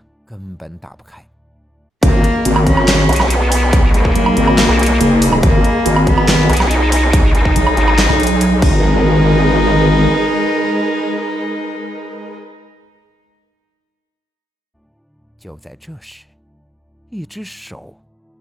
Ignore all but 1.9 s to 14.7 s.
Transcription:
2.03 2.22 G#1 loud
2.03 2.58 A#3 loud
2.03 8.58 G#4 medium
2.03 8.58 D#5 medium
2.03 5.40 A#5 medium
2.03 8.58 B5 medium
2.03 kick loud
2.03 closed hi-hat medium
2.24 closed hi-hat medium
2.45 3.07 G#1 loud
2.45 closed hi-hat medium
2.56 low woodblock medium
2.67 3.22 C#4 loud
2.67 kick medium
2.67 closed hi-hat medium
2.77 low woodblock medium
2.88 snare loud
2.88 clap medium
2.88 closed hi-hat medium
3.09 3.93 B1 medium
3.09 closed hi-hat medium
3.09 low woodblock medium
3.13 closed hi-hat medium
3.16 snare soft
3.16 closed hi-hat medium
3.16 low woodblock medium
3.30 3.86 B3 loud
3.30 closed hi-hat medium
3.52 open hi-hat loud
3.73 kick loud
3.73 closed hi-hat medium
3.94 4.14 G#1 loud
3.94 5.35 A#3 loud
3.94 closed hi-hat medium
4.05 kick medium
4.15 4.35 B1 loud
4.15 closed hi-hat medium
4.26 low woodblock medium
4.37 4.67 G#1 loud
4.37 closed hi-hat medium
4.47 low woodblock medium
4.58 snare loud
4.58 clap medium
4.58 closed hi-hat medium
4.69 4.99 B1 loud
4.69 low woodblock medium
4.79 closed hi-hat medium
4.83 closed hi-hat medium
4.86 closed hi-hat medium
5.01 5.41 F#1 loud
5.01 closed hi-hat medium
5.22 open hi-hat medium
5.33 low woodblock medium
5.43 5.63 G#1 loud
5.43 5.99 A#3 loud
5.43 8.59 G#5 medium
5.43 kick loud
5.43 closed hi-hat medium
5.64 closed hi-hat medium
5.86 6.48 G#1 loud
5.86 closed hi-hat medium
5.96 low woodblock medium
6.07 6.62 B3 loud
6.07 kick medium
6.07 closed hi-hat medium
6.18 low woodblock medium
6.28 snare loud
6.28 clap medium
6.28 closed hi-hat medium
6.50 7.33 B1 medium
6.50 closed hi-hat medium
6.50 low woodblock medium
6.53 closed hi-hat medium
6.57 snare soft
6.57 closed hi-hat medium
6.57 low woodblock medium
6.71 7.26 D#4 loud
6.71 closed hi-hat medium
6.92 open hi-hat medium
7.13 kick loud
7.13 closed hi-hat medium
7.35 7.54 G#1 medium
7.35 8.62 D#4 loud
7.35 closed hi-hat soft
7.45 kick medium
7.56 7.76 B1 loud
7.56 closed hi-hat medium
7.67 low woodblock medium
7.77 8.07 G#1 loud
7.77 closed hi-hat medium
7.88 low woodblock medium
7.98 snare loud
7.98 clap medium
7.98 closed hi-hat medium
8.09 8.62 B1 loud
8.09 low woodblock medium
8.20 closed hi-hat soft
8.23 closed hi-hat medium
8.27 closed hi-hat medium
8.41 closed hi-hat medium
8.62 10.07 G#1 loud
8.62 12.35 G#3 medium
8.62 12.35 D#4 loud
8.62 12.35 G#4 medium
8.62 12.35 A#4 medium
8.62 12.35 B4 medium
8.62 12.35 D#5 medium
8.62 kick loud
8.62 crash medium

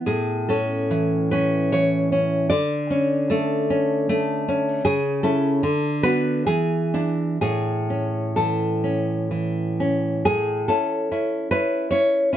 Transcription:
0.06 2.47 A2 soft
0.06 0.48 G#4 medium
0.49 1.31 C#4 soft
0.49 1.29 A4 soft
0.91 1.72 E3 soft
1.31 2.11 C#4 soft
1.31 1.72 B4 medium
1.72 2.51 E3 soft
1.72 2.48 C#5 medium
2.12 2.50 C#4 soft
2.50 4.81 D3 medium
2.50 3.27 D5 medium
2.90 3.69 C#4 soft
3.30 4.08 A3 soft
3.30 4.42 A4 medium
3.70 4.47 C#4 soft
4.09 4.85 A3 soft
4.48 4.86 C#4 soft
4.85 5.61 C#3 medium
4.85 5.22 G#4 medium
5.23 5.59 C#4 soft
5.23 5.60 E4 soft
5.23 6.01 A4 medium
5.63 6.45 D3 medium
6.03 6.43 B3 soft
6.03 6.43 F#4 soft
6.03 6.45 B4 medium
6.46 7.37 E3 soft
6.46 7.36 G#4 medium
6.94 7.37 D4 soft
6.94 7.37 E4 soft
7.41 10.22 A2 soft
7.41 8.32 G#4 medium
7.90 8.83 C#4 soft
8.36 9.30 E3 soft
8.36 9.27 A4 soft
8.84 9.79 C#4 soft
9.31 10.26 E3 soft
9.80 10.26 C#4 soft
10.25 10.68 A2 medium
10.25 10.67 G#4 medium
10.68 11.10 C#4 soft
10.68 11.10 E4 soft
10.68 11.47 A4 soft
11.11 11.50 C#4 soft
11.11 11.51 E4 soft
11.51 11.91 C#4 soft
11.51 11.91 E4 soft
11.51 11.90 B4 medium
11.91 12.31 C#4 soft
11.91 12.32 E4 soft
11.91 12.37 C#5 medium
12.33 12.37 C#4 soft
12.33 12.37 E4 soft

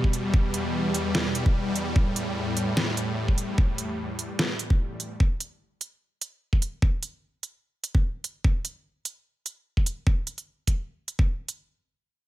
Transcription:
0.00 5.16 E2 medium
0.00 1.93 B2 medium
0.00 5.16 G3 medium
0.04 kick medium
0.13 closed hi-hat medium
0.34 kick loud
0.54 closed hi-hat medium
0.94 closed hi-hat medium
1.15 snare loud
1.35 closed hi-hat medium
1.46 kick loud
1.76 closed hi-hat medium
1.96 5.17 A2 medium
1.96 kick loud
2.16 closed hi-hat medium
2.57 closed hi-hat medium
2.77 snare loud
2.97 closed hi-hat medium
3.28 kick medium
3.38 closed hi-hat medium
3.58 kick loud
3.78 closed hi-hat medium
4.19 closed hi-hat medium
4.39 snare loud
4.59 closed hi-hat medium
4.70 kick loud
5.00 closed hi-hat medium
5.20 kick loud
5.40 closed hi-hat medium
5.81 closed hi-hat medium
6.21 closed hi-hat medium
6.53 kick medium
6.62 closed hi-hat medium
6.82 kick loud
7.03 closed hi-hat medium
7.43 closed hi-hat medium
7.84 closed hi-hat medium
7.95 kick medium
8.24 closed hi-hat medium
8.44 kick loud
8.65 closed hi-hat medium
9.05 closed hi-hat medium
9.46 closed hi-hat medium
9.77 kick medium
9.86 closed hi-hat medium
10.07 kick loud
10.27 closed hi-hat medium
10.38 closed hi-hat soft
10.67 kick medium
10.67 closed hi-hat medium
11.08 closed hi-hat medium
11.19 kick medium
11.48 closed hi-hat medium

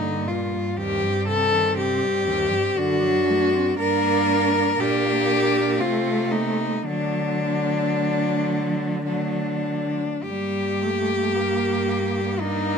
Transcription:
0.00 2.74 G2 medium
0.00 0.27 D3 medium
0.00 0.75 A#3 medium
0.00 0.29 D#4 medium
0.25 0.53 A#2 medium
0.25 0.79 F4 medium
0.51 0.78 G2 medium
0.77 1.04 D#2 medium
0.77 2.79 C4 medium
0.77 1.28 G4 loud
1.03 1.28 G2 medium
1.27 1.54 C3 medium
1.27 1.77 A4 loud
1.52 1.78 D#3 medium
1.77 2.03 C3 medium
1.77 2.79 G4 loud
2.02 2.28 G2 medium
2.26 2.51 D#2 medium
2.50 2.75 G2 medium
2.76 3.77 F#2 medium
2.76 3.03 D3 medium
2.76 3.77 D4 medium
2.76 3.79 F#4 loud
3.01 3.31 F#3 medium
3.29 3.55 A3 medium
3.53 3.77 C4 medium
3.77 4.76 G2 medium
3.77 4.75 A#3 medium
3.77 4.75 D4 medium
3.77 4.82 A#4 loud
4.79 5.81 A#2 medium
4.79 5.81 A#3 medium
4.79 5.81 D4 medium
4.79 5.82 G4 loud
5.80 6.85 C3 medium
5.80 6.87 A3 medium
5.80 6.33 C4 medium
5.80 6.33 F4 loud
6.31 6.88 A#3 medium
6.31 6.87 D#4 medium
6.86 9.98 D3 medium
6.86 9.03 F#3 medium
6.86 9.05 A3 medium
6.86 9.05 D4 loud
9.06 10.01 F#3 medium
9.06 10.01 A3 medium
9.06 10.25 D4 medium
10.23 12.77 G2 medium
10.23 10.83 G3 medium
10.23 12.42 A#3 medium
10.23 12.42 G4 loud
10.82 11.36 A3 medium
11.34 12.40 A#3 medium
12.40 12.77 A#3 medium
12.40 12.77 D4 medium
12.40 12.77 D#4 loud

